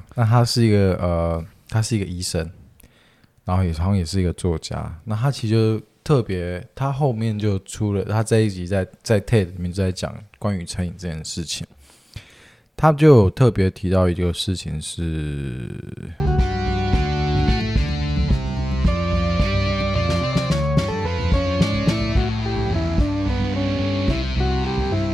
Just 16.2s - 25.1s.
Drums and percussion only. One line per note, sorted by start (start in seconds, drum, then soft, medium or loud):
16.25 floor tom medium
16.38 kick medium
16.38 low conga medium
16.51 high conga medium
16.66 floor tom medium
16.93 kick loud
16.93 floor tom medium
17.35 floor tom medium
17.35 mid tom medium
17.48 kick loud
17.61 high conga medium
17.76 kick loud
17.76 floor tom medium
17.88 high conga medium
18.16 floor tom medium
18.16 high conga medium
18.30 kick loud
18.45 floor tom medium
18.57 low conga medium
18.71 high conga medium
18.85 kick loud
18.85 floor tom medium
19.12 floor tom medium
19.40 kick loud
19.53 floor tom medium
19.53 mid tom medium
19.66 low conga medium
19.80 high conga medium
19.95 high tom medium
20.09 snare medium
20.35 snare medium
20.35 high conga medium
20.50 snare medium
20.77 snare medium
20.77 high conga medium
20.77 low conga medium
20.90 mid tom medium
20.90 high conga medium
21.18 mid tom medium
21.32 kick medium
21.46 high conga medium
21.59 snare medium
21.59 high conga medium
21.72 floor tom medium
21.72 high conga medium
21.86 snare loud
21.86 low conga medium
22.00 floor tom medium
22.00 low conga medium
22.15 kick loud
22.15 floor tom medium
22.15 crash medium
22.56 floor tom medium
22.56 high conga medium
22.71 mid tom medium
22.98 kick medium
22.98 floor tom medium
22.98 low conga medium
23.26 floor tom medium
23.40 floor tom medium
24.07 kick medium
24.07 floor tom medium
24.07 low conga medium
24.36 floor tom medium
24.77 floor tom medium
24.91 mid tom medium